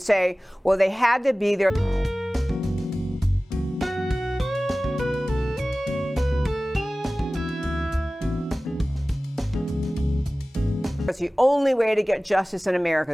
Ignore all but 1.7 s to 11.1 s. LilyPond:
<<
  \new Staff \with { instrumentName = "Overdriven electric guitar" } { \time 4/4 \key fis \minor \tempo 4 = 102 ais''4. r2 fis''8~ | fis''8 cis'''4 b''8 a''8 cis'''4 b''8 | a''8 gis''4 e''2 r8 | r1 | }
  \new Staff \with { instrumentName = "Alto saxophone" } { \time 4/4 \key fis \minor ais'4. r2 fis'8~ | fis'8 cis''4 b'8 a'8 cis''4 b'8 | a'8 gis'4 e'2 r8 | r1 | }
  \new Staff \with { instrumentName = "Tine electric piano" } { \time 4/4 \key fis \minor r4 r16 <e fis ais cis' fis'>4 r8. <e fis ais cis' fis'>8 r16 <e fis ais cis' fis'>16 | r4 r16 <d a b cis' fis'>4 r8. <d a b cis' fis'>8 r16 <d a b cis' fis'>16 | r4 r16 <e b c' d' fis'>4 r8. <e b c' d' fis'>8 r16 <e b c' d' gis'>16 | r4 r16 <e gis b cis' gis'>4 r8. <e gis b cis' gis'>8 r16 <e gis b cis' gis'>16 | }
  \new Staff \with { instrumentName = "Upright bass" } { \clef bass \time 4/4 \key fis \minor fis,,8 fis,8 cis,16 r16 fis,,16 r16 fis,,8 fis,,16 r16 cis,16 r16 fis,8 | b,,8 b,8 fis,16 r16 b,,16 r16 b,,8 b,,16 r16 fis,16 r16 cis,8 | d,8 d8 a,,16 r16 d,16 r16 d,8 d,16 r16 a,,16 r16 d,8 | cis,8 cis8 gis,,16 r16 cis,16 r16 cis,8 cis,16 r16 gis,,16 r16 cis,8 | }
  \new DrumStaff \with { instrumentName = "Drums" } \drummode { \time 4/4 <bd cymr>16 sn16 <hhp bd cymr>8 <cymr sn>16 bd16 <hhp cymr sn>16 <cymr sn>16 cymr8 <hhp cymr>8 cymr8 <hhp cymr sn>8 | <bd cymr>8 <hhp bd cymr>16 cymr16 <cymr sn>16 bd16 <hhp cymr>16 cymr16 cymr8 <hhp cymr>16 cymr16 cymr8 <hhp cymr sn>8 | <bd cymr>8 <hhp bd cymr>8 <cymr sn>16 bd16 <hhp cymr>16 cymr16 cymr8 <hhp cymr>8 cymr8 <hhp cymr sn>8 | <bd cymr>16 sn16 <hhp bd cymr sn>16 cymr16 <cymr sn>16 bd16 <hhp cymr>16 <cymr sn>16 cymr8 <hhp cymr>16 cymr16 cymr8 <hhp cymr sn>16 sn16 | }
>>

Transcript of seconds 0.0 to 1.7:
say, well, they had to be there.